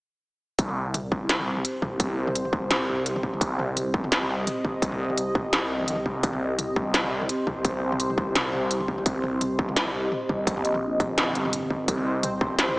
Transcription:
0.59 detuned saw bass C2, ambient pad C4 G4 C5, kick, closed hi-hat
0.69 mid tom
0.94 closed hi-hat, mid tom
1.12 kick, mid tom
1.29 snare, closed hi-hat
1.39 mid tom
1.57 mid tom
1.65 closed hi-hat
1.82 detuned saw bass C2, kick, mid tom
2.00 kick, closed hi-hat, mid tom
2.27 mid tom
2.35 closed hi-hat
2.45 mid tom
2.53 kick
2.71 snare, closed hi-hat, mid tom
2.88 detuned saw bass C2, mid tom
3.06 closed hi-hat
3.16 mid tom
3.23 kick
3.33 mid tom
3.41 detuned saw bass C2, ambient pad D#5, kick, closed hi-hat
3.59 mid tom
3.77 closed hi-hat, mid tom
3.94 kick
4.04 mid tom
4.12 snare, closed hi-hat
4.22 mid tom
4.47 closed hi-hat, mid tom
4.65 kick, mid tom
4.82 detuned saw bass C2, kick, closed hi-hat
4.92 mid tom
5.10 mid tom
5.17 closed hi-hat
5.35 kick, mid tom
5.53 detuned saw bass C2, snare, closed hi-hat, mid tom
5.80 mid tom
5.82 mid tom
5.84 mid tom
5.86 closed hi-hat, mid tom
5.88 mid tom
5.90 mid tom
5.93 mid tom
5.95 mid tom
5.98 mid tom
6.06 detuned saw bass C2, kick
6.23 detuned saw bass C2, ambient pad C5, kick, closed hi-hat
6.33 mid tom
6.59 closed hi-hat, mid tom
6.76 kick, mid tom
6.94 snare, closed hi-hat
7.04 mid tom
7.21 mid tom
7.29 closed hi-hat
7.47 detuned saw bass C2, kick, mid tom
7.65 kick, closed hi-hat, mid tom
7.92 mid tom
8.00 closed hi-hat
8.10 mid tom
8.18 kick
8.35 snare, closed hi-hat, mid tom
8.53 detuned saw bass C2, mid tom
8.71 closed hi-hat
8.80 mid tom
8.88 kick
8.98 mid tom
9.06 detuned saw bass C2, ambient pad D#5, kick, closed hi-hat
9.24 mid tom
9.41 closed hi-hat, mid tom
9.59 kick
9.69 mid tom
9.76 snare, closed hi-hat
9.86 mid tom
10.12 mid tom
10.29 detuned saw bass C2, kick, mid tom
10.47 kick, closed hi-hat
10.57 mid tom
10.65 detuned saw bass A#1, closed hi-hat
10.75 mid tom
11.00 kick, closed hi-hat, mid tom
11.18 snare, closed hi-hat, mid tom
11.21 mid tom
11.24 mid tom
11.27 mid tom
11.30 mid tom
11.33 detuned saw bass G1, closed hi-hat, mid tom
11.45 mid tom
11.53 closed hi-hat
11.63 mid tom
11.70 kick
11.88 detuned saw bass C2, synth texture C4 C5, ambient pad C5, kick, closed hi-hat
11.98 mid tom
12.23 closed hi-hat, mid tom
12.41 kick, mid tom
12.59 snare, closed hi-hat
12.68 mid tom

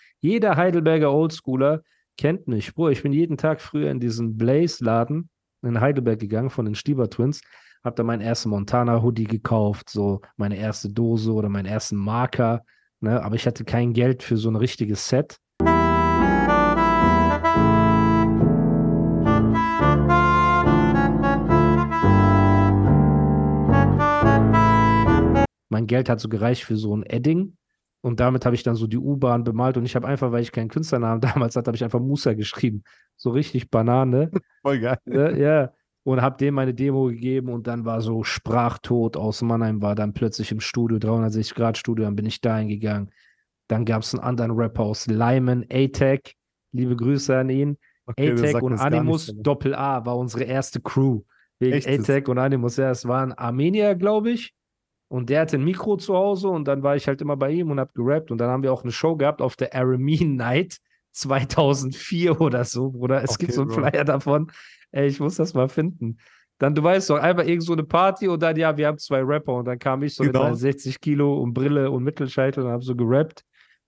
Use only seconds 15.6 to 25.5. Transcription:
Already playing: grand piano E2 E3 G3 A#3 G4
15.65 bandoneon E4
16.16 grand piano A#1 A#2 E3 G3 A#3
16.21 bandoneon C#4, grand piano G4
16.47 bandoneon D4
16.76 bandoneon E4
17.02 grand piano E2 E3 G3 A#3 G4
17.29 bandoneon D4
17.43 bandoneon E4
17.54 grand piano A1 A2 C#3 E3 A3
17.58 grand piano E4
18.39 grand piano E1 E2 C#3 E3 A3
18.43 grand piano E4
19.25 grand piano A1 A2 C#3 E3 A3 E4, bandoneon D4
19.54 bandoneon E4
19.80 grand piano D2 D3 F3 A3 F4, bandoneon D4
20.09 bandoneon F4
20.64 grand piano A1 A2 D3 F3 A3, bandoneon D4
20.68 grand piano F4
20.94 bandoneon C#4
21.22 bandoneon C#4
21.49 grand piano D2 D3 F3 A3 F4, bandoneon E4
21.76 bandoneon F4
21.90 bandoneon E4
22.02 grand piano G1 G2 D3 G3 A#3 G4
22.86 grand piano D2 D3 G3 A#3 G4
23.68 grand piano G1 G2 D3 G3 A#3 G4, bandoneon C#4
23.99 bandoneon D4
24.20 grand piano A1 A2 C#3 E3 A3
24.24 bandoneon C#4, grand piano E4
24.53 bandoneon E4
25.04 grand piano E1 E2 C#3 E3 A3 E4, bandoneon D4
25.34 bandoneon C#4

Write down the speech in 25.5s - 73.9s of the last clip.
Mein Geld hat so gereicht für so ein Edding. Und damit habe ich dann so die U-Bahn bemalt und ich habe einfach, weil ich keinen Künstlernamen damals hatte, habe ich einfach Musa geschrieben. So richtig Banane. Voll geil. ne? ja. Und habe dem meine Demo gegeben und dann war so Sprachtod aus Mannheim, war dann plötzlich im Studio, 360 Grad Studio, dann bin ich da hingegangen. Dann gab es einen anderen Rapper aus Lyman, A-Tech. Liebe Grüße an ihn. Okay, A-Tech und Animus Doppel A war unsere erste Crew. Wegen? A-Tech und Animus. Ja, es waren Armenier, glaube ich. Und der hatte ein Mikro zu Hause und dann war ich halt immer bei ihm und hab gerappt. Und dann haben wir auch eine Show gehabt auf der Aramean Night 2004 oder so, Bruder. Es gibt Okay, so einen Bro. Flyer davon. Ey, ich muss das mal finden. Dann, du weißt doch, einfach irgend so eine Party und dann, ja, wir haben zwei Rapper und dann kam ich so Genau. mit meinen 60 Kilo und Brille und Mittelscheitel und hab so gerappt.